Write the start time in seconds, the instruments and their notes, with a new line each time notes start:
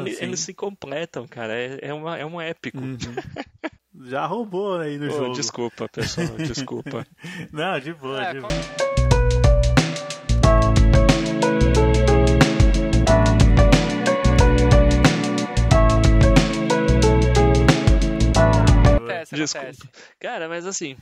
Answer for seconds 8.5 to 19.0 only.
Already playing: upright piano D5
8.62 closed hi-hat
8.79 upright piano C#5, closed hi-hat
8.97 fingered electric bass B1, closed hi-hat
9.11 upright piano B4, kick, closed hi-hat
9.31 closed hi-hat
9.44 upright piano D5, kick, closed hi-hat
9.63 closed hi-hat
9.77 snare, closed hi-hat
9.96 closed hi-hat
10.10 closed hi-hat
10.29 fingered electric bass A#1, closed hi-hat
10.41 fingered electric bass A1, tonewheel organ C#3 E3 A3 E4, string section A3 E4 C#5, trumpet section E4 A4 C#5, upright piano E5, kick, closed hi-hat
10.62 closed hi-hat
10.76 kick, closed hi-hat
10.93 upright piano C#5, kick, closed hi-hat
11.09 snare, closed hi-hat
11.26 closed hi-hat
11.42 upright piano B4, closed hi-hat
11.61 fingered electric bass B1, closed hi-hat
11.75 upright piano A4, closed hi-hat
11.94 closed hi-hat
12.07 tonewheel organ C#3 E3 A3 E4, upright piano G#4, closed hi-hat
12.27 closed hi-hat
12.41 snare, closed hi-hat
12.60 kick, closed hi-hat
12.72 tonewheel organ C#3 E3 A3 E4, closed hi-hat
12.93 fingered electric bass A#1, closed hi-hat
13.06 fingered electric bass A1, tonewheel organ B2 F#3 A3 D4, trumpet section D4 F#4 B4, string section D4 F#4 B4, upright piano E5, closed hi-hat
13.26 closed hi-hat
13.40 kick, closed hi-hat
13.57 upright piano D5, kick, closed hi-hat
13.72 snare, closed hi-hat
13.90 closed hi-hat
14.06 upright piano C#5, closed hi-hat
14.23 fingered electric bass B1, tonewheel organ B2 F#3 A3 D4, closed hi-hat
14.38 upright piano B4, kick, closed hi-hat
14.58 closed hi-hat
14.71 upright piano D5, kick, closed hi-hat
14.91 closed hi-hat
15.05 snare, closed hi-hat
15.24 closed hi-hat
15.38 closed hi-hat
15.57 fingered electric bass A#1, closed hi-hat
15.69 fingered electric bass A1, tonewheel organ C#3 E3 A3 E4, trumpet section E4 A4 C#5, upright piano E5, kick, closed hi-hat
15.73 string section A3 E4 C#5
15.90 closed hi-hat
16.04 kick, closed hi-hat
16.21 upright piano C#5, kick, closed hi-hat
16.36 snare, closed hi-hat
16.53 closed hi-hat
16.70 upright piano B4, closed hi-hat
16.88 fingered electric bass B1, closed hi-hat
17.02 upright piano A4, closed hi-hat
17.22 closed hi-hat
17.35 tonewheel organ C#3 E3 A3 E4, upright piano G#4, closed hi-hat
17.55 closed hi-hat
17.68 snare, closed hi-hat
17.87 kick, closed hi-hat
18.00 tonewheel organ C#3 E3 A3 E4, closed hi-hat
18.20 fingered electric bass A#1, closed hi-hat
18.34 fingered electric bass A1, tonewheel organ B2 F#3 A3 D4, trumpet section D4 F#4 B4, string section D4 F#4 B4, upright piano E5, closed hi-hat
18.53 closed hi-hat
18.67 kick, closed hi-hat
18.85 upright piano D5, kick, closed hi-hat